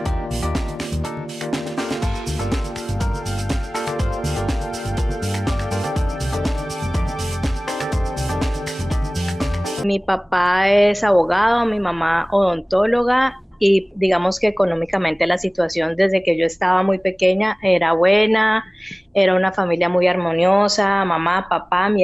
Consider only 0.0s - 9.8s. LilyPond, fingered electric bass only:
\new Staff \with { instrumentName = "Fingered electric bass" } { \clef bass \time 4/4 \key g \minor \tempo 4 = 122 ees,16 r16 bes,,16 ees,16 r8. ees,16 r2 | g,,16 r16 d,16 g,,16 r8. g,,16 g,16 r16 g,,8. r8. | g,,16 r16 d,16 g,,16 r8. g,,16 r8 g,8 g,,16 r16 g,16 r16 | f,,16 r16 c,16 f,,16 r8. f,,16 f,16 r16 f,,8. r8. |
f,,16 r16 c,16 f,,16 r8. f,,16 r8 f,16 r16 c,16 f,16 r8 | }